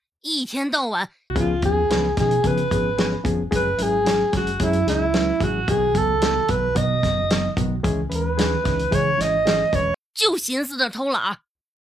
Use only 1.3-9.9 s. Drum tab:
HH |x-x-x-xxxxx-x-x-|x-x-x-xxxxx-x-x-|x-x-x-x-x-x-x-x-|x-x-x-xxx-x-x-x-|
SD |----o-o-----o---|----o-o---o-o---|----o-----o-o---|----o-o---o-o---|
BD |o-o---o-o-o---o-|o-----o-o-----o-|o-o---o-o-o---o-|o-----o-o-----o-|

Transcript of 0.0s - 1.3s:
一天到晚